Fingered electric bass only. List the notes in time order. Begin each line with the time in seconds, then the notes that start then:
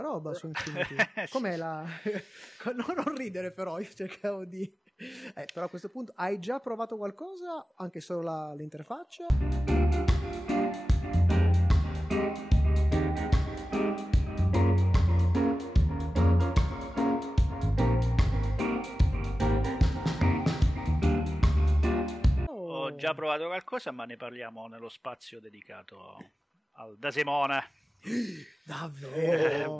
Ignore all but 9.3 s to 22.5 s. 9.30 C2
9.69 D2
11.14 F2
11.31 F2
11.71 D#2
12.52 D2
12.93 D#2
14.39 F#2
14.55 F#2
14.95 F2
15.76 D#2
16.17 F2
17.63 G#1
17.79 A#1
18.19 G#1
19.01 G1
19.41 G#1
20.87 D#2
21.03 D#2
21.43 D2
22.25 C2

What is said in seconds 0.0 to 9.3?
roba su Infinity. Eh. Com'è la... no, non ridere però, io cercavo di... Eh, però a questo punto hai già provato qualcosa? Anche solo la- l'interfaccia?